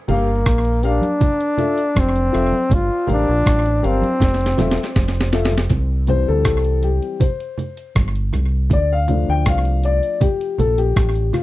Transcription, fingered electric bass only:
0.09 0.43 G1 loud
0.47 0.99 A#1 medium
1.97 2.31 F1 loud
2.34 2.51 F1 medium
2.72 2.89 G1 loud
3.10 3.27 A1 medium
3.29 3.45 A#1 medium
3.47 3.81 A1 medium
3.85 4.02 G1 medium
4.22 4.56 F1 loud
4.59 4.76 E1 medium
4.96 5.67 F1 medium
5.71 6.24 C2 loud
6.29 6.45 D2 medium
6.46 6.99 C2 medium
7.96 8.30 G1 loud
8.34 8.68 C2 medium
8.71 9.24 D2 loud
9.29 9.45 D2 medium
9.47 9.99 C2 medium
10.59 10.93 A#1 loud
10.97 11.31 A1 medium

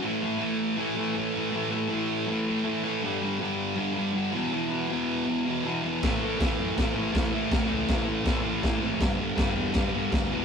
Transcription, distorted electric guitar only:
0.02 0.39 A2 loud
0.02 0.25 E3 loud
0.06 0.21 A3 loud
0.21 0.41 E3 medium
0.21 0.43 A3 medium
0.39 0.76 A2 medium
0.39 0.78 E3 medium
0.43 0.79 A3 medium
0.77 1.13 A2 medium
0.77 0.98 E3 loud
0.77 0.94 A3 loud
0.95 1.17 A3 medium
1.00 1.16 E3 medium
1.14 1.50 A2 medium
1.14 1.36 E3 medium
1.18 1.32 A3 medium
1.34 1.53 E3 medium
1.34 1.54 A3 medium
1.51 1.88 A2 loud
1.51 1.74 E3 loud
1.51 1.70 A3 loud
1.71 1.90 E3 medium
1.71 1.92 A3 medium
1.89 2.26 A2 medium
1.89 2.29 E3 medium
1.93 2.31 A3 medium
2.27 2.63 A2 loud
2.27 2.50 E3 medium
2.32 2.45 A3 loud
2.46 2.68 A3 medium
2.51 2.66 E3 medium
2.65 3.02 A2 medium
2.65 2.86 E3 medium
2.69 2.82 A3 medium
2.84 3.04 E3 medium
2.84 3.02 A3 medium
3.02 3.38 G2 loud
3.02 3.23 D3 loud
3.02 3.19 G3 loud
3.20 3.41 G3 medium
3.24 3.40 D3 medium
3.39 3.75 G2 medium
3.39 3.77 D3 medium
3.39 3.79 G3 medium
3.76 4.12 G2 loud
3.76 3.97 D3 loud
3.76 3.93 G3 loud
3.94 4.16 G3 medium
3.99 4.14 D3 medium
4.13 4.32 G2 medium
4.13 4.33 D3 medium
4.17 4.32 G3 medium
4.32 4.49 E2 medium
4.32 4.51 B2 medium
4.32 4.54 E3 loud
4.50 4.87 E2 medium
4.50 4.72 B2 loud
4.55 4.69 E3 loud
4.70 4.90 B2 medium
4.70 4.92 E3 medium
4.88 5.24 E2 medium
4.88 5.26 B2 medium
4.93 5.29 E3 medium
5.25 5.63 E2 loud
5.25 5.48 B2 loud
5.29 5.45 E3 loud
5.46 5.65 B2 medium
5.46 5.67 E3 medium
5.64 6.01 E2 medium
5.64 5.86 B2 medium
5.64 5.83 E3 medium
5.83 6.03 E3 medium
5.87 6.00 B2 medium
6.01 6.39 A2 loud
6.01 6.24 E3 loud
6.05 6.21 A3 loud
6.21 6.41 E3 medium
6.21 6.43 A3 medium
6.39 6.75 A2 medium
6.39 6.77 E3 medium
6.43 6.79 A3 medium
6.76 7.12 A2 medium
6.76 6.98 E3 loud
6.76 6.94 A3 loud
6.95 7.15 E3 medium
6.95 7.16 A3 medium
7.13 7.50 A2 medium
7.13 7.35 E3 medium
7.17 7.32 A3 medium
7.33 7.52 E3 medium
7.33 7.54 A3 medium
7.51 7.88 A2 loud
7.51 7.74 E3 loud
7.55 7.69 A3 loud
7.70 7.92 A3 medium
7.75 7.90 E3 medium
7.89 8.24 A2 medium
7.89 8.26 E3 medium
7.89 8.28 A3 medium
8.25 8.62 A2 loud
8.25 8.47 E3 loud
8.25 8.42 A3 loud
8.43 8.66 A3 medium
8.48 8.65 E3 medium
8.63 9.00 A2 medium
8.63 8.84 E3 medium
8.67 8.80 A3 loud
8.81 8.99 A3 medium
8.85 9.01 E3 medium
8.99 9.35 G2 loud
8.99 9.20 D3 loud
9.03 9.16 G3 loud
9.17 9.39 G3 medium
9.22 9.37 D3 medium
9.36 9.72 G2 medium
9.36 9.74 D3 medium
9.36 9.76 G3 medium
9.74 10.10 G2 loud
9.74 9.95 D3 loud
9.74 9.91 G3 loud
9.92 10.13 G3 medium
9.96 10.12 D3 medium
10.11 10.29 G2 medium
10.11 10.30 D3 medium
10.11 10.30 G3 loud
10.31 10.44 E2 medium
10.31 10.44 B2 loud
10.31 10.44 E3 medium

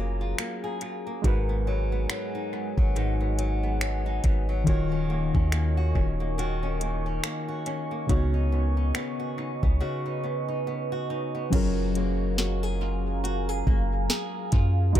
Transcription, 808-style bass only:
0.00 0.34 F#1 loud
1.24 2.06 G#1 loud
2.78 4.20 G#1 loud
4.24 4.65 G#1 medium
5.35 5.93 D#2 loud
5.95 7.20 D#1 loud
8.09 8.92 C#2 loud
9.63 9.80 C#2 loud
11.53 13.63 F#1 loud
13.67 14.08 F#1 loud
14.53 14.94 F#2 loud
14.96 15.00 G#1 loud

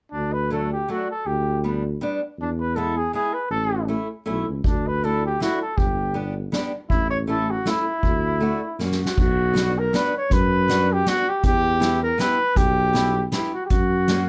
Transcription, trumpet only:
0.12 0.34 D4 medium
0.33 0.50 B4 medium
0.52 0.70 A4 medium
0.72 0.88 G4 medium
0.90 1.08 F#4 medium
1.11 1.28 A4 medium
1.26 1.63 G4 medium
2.41 2.50 D4 medium
2.60 2.77 B4 medium
2.76 2.98 A4 medium
2.97 3.13 G#4 medium
3.14 3.35 G#4 medium
3.34 3.50 B4 medium
3.51 3.86 A4 medium
4.66 4.89 D4 medium
4.87 5.05 B4 medium
5.04 5.23 A4 medium
5.26 5.40 G4 medium
5.42 5.60 F#4 medium
5.62 5.79 A4 medium
5.78 6.15 G4 medium
6.90 7.09 E4 loud
7.10 7.18 C#5 medium
7.30 7.52 A4 medium
7.50 7.71 F#4 medium
7.69 8.81 E4 medium
9.03 9.18 F#4 medium
9.19 9.80 F#4 medium
9.78 9.97 A#4 medium
9.96 10.15 B4 loud
10.17 10.34 C#5 medium
10.33 10.94 B4 loud
10.92 11.09 G4 medium
11.08 11.30 F#4 loud
11.29 11.45 G4 medium
11.45 11.98 G4 loud
12.03 12.21 A#4 medium
12.20 12.58 B4 loud
12.57 13.24 G4 loud
13.54 13.63 F#4 medium
13.66 13.71 G4 medium
13.70 14.29 F#4 medium

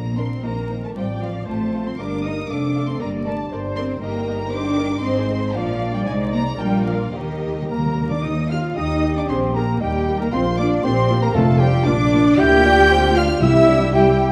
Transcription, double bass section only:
0.00 0.37 A#1 medium
0.43 0.89 A#1 soft
0.96 1.41 A1 medium
1.47 1.93 A1 soft
1.99 2.44 G1 medium
2.50 2.94 F1 medium
3.00 3.45 G1 medium
3.51 3.96 G1 medium
4.02 4.99 G1 medium
5.03 5.54 G#1 medium
5.54 6.06 A#1 medium
6.06 6.56 C2 medium
6.59 7.14 A#1 medium
7.14 8.01 D#2 medium
8.24 8.70 D#2 medium
8.76 9.23 D#2 medium
9.29 9.74 A#1 medium
9.81 10.26 D#2 medium
10.32 10.78 A#1 medium
10.84 11.29 A#1 medium
11.35 11.80 F1 medium
11.86 12.33 A#1 medium
12.40 13.38 D2 medium
13.42 14.31 C2 medium

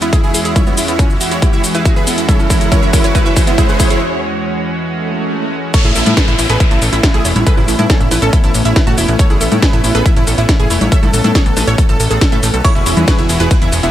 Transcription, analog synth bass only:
5.85 5.93 A1 medium
5.95 6.04 A1 loud
6.06 6.14 A2 medium
6.28 6.36 A1 medium
6.39 6.47 A1 loud
6.50 6.58 A1 medium
6.71 6.79 A1 medium
6.82 6.90 A1 loud
6.93 7.01 A1 medium
7.14 7.22 A1 medium
7.25 7.33 E1 loud
7.36 7.44 A1 medium
7.57 7.66 A1 medium
7.68 7.76 A1 medium
7.79 7.87 A2 medium
8.01 8.09 A1 medium
8.11 8.19 A1 loud
8.22 8.30 A1 medium
8.44 8.52 A1 medium
8.55 8.63 A1 loud
8.65 8.73 A1 medium
8.87 8.95 A1 medium
8.98 9.06 E1 loud
9.09 9.17 A1 loud
9.30 9.38 A1 medium
9.41 9.49 A1 loud
9.52 9.60 A2 medium
9.73 9.81 A1 medium
9.84 9.92 A1 medium
9.95 10.03 A1 medium
10.16 10.25 A1 medium
10.27 10.35 A1 loud
10.38 10.46 A1 medium
10.60 10.68 A1 medium
10.70 10.78 E1 loud
10.81 10.89 A1 medium
11.03 11.11 A1 medium
11.13 11.22 A1 loud
11.24 11.32 A2 medium
11.46 11.54 A1 medium
11.57 11.65 A1 loud
11.67 11.76 A1 medium
11.89 11.97 A1 medium
12.00 12.08 A1 loud
12.11 12.19 A1 loud
12.32 12.40 A2 medium
12.43 12.51 A1 medium
12.54 12.62 B1 loud
12.75 12.84 E1 medium
12.86 12.94 E1 loud
12.97 13.05 E2 medium
13.19 13.27 E1 medium
13.29 13.37 E1 loud
13.40 13.48 E1 medium
13.62 13.70 E1 medium
13.72 13.81 E1 loud
13.83 13.91 E1 medium

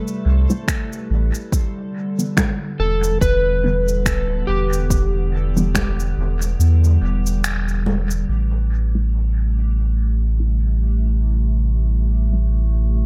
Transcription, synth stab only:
0.50 0.64 G3 medium
0.50 0.64 A3 medium
0.50 0.64 C4 medium
0.50 0.64 E4 medium
2.18 2.33 D3 medium
2.18 2.33 E3 medium
2.18 2.33 G3 medium
2.18 2.33 B3 medium
3.64 3.83 D3 medium
3.64 3.83 E3 medium
3.64 3.83 G3 medium
3.64 3.83 B3 medium
5.56 5.71 D3 medium
5.56 5.71 E3 medium
5.56 5.71 G3 medium
5.56 5.71 B3 medium
8.95 9.09 G3 medium
8.95 9.09 A3 medium
8.95 9.09 C4 medium
8.95 9.09 E4 medium
10.40 10.59 G3 medium
10.40 10.59 A3 medium
10.40 10.59 C4 medium
10.40 10.59 E4 medium
12.33 12.47 G3 medium
12.33 12.47 A3 medium
12.33 12.47 C4 medium
12.33 12.47 E4 medium

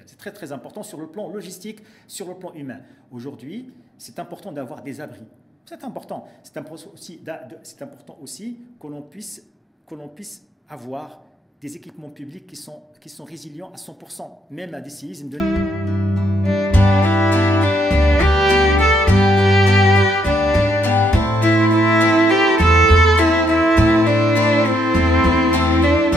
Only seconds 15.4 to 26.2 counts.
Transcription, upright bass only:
15.56 16.48 G2 medium
16.73 17.65 G2 medium
17.91 18.14 D2 medium
18.20 18.89 D2 medium
19.07 20.00 G2 medium
20.25 20.48 D2 medium
20.55 21.01 G#2 medium
21.13 22.05 A2 loud
22.60 22.83 E2 medium
22.89 23.59 E2 medium
23.78 24.70 A2 loud
24.94 25.18 E2 medium
25.24 25.93 E2 medium
26.12 26.17 D2 medium

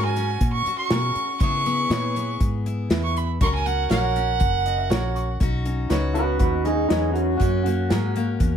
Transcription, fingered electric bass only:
0.00 0.39 G#2 medium
0.41 0.64 A#2 medium
0.66 muted fingered electric bass stroke soft
0.90 1.14 B2 medium
1.15 muted fingered electric bass stroke soft
1.41 1.89 C#3 medium
1.90 2.38 A#2 loud
2.41 2.89 G#2 medium
2.90 3.38 E2 medium
3.41 3.89 C#2 medium
3.90 4.39 A#1 medium
4.41 4.89 F#1 medium
4.90 5.39 A#1 medium
5.41 5.89 B1 medium
5.90 6.38 C#2 medium
6.40 6.88 D#2 medium
6.90 7.39 E2 medium
7.41 7.89 F#2 medium
7.90 8.39 G#2 medium
8.40 8.57 E2 medium

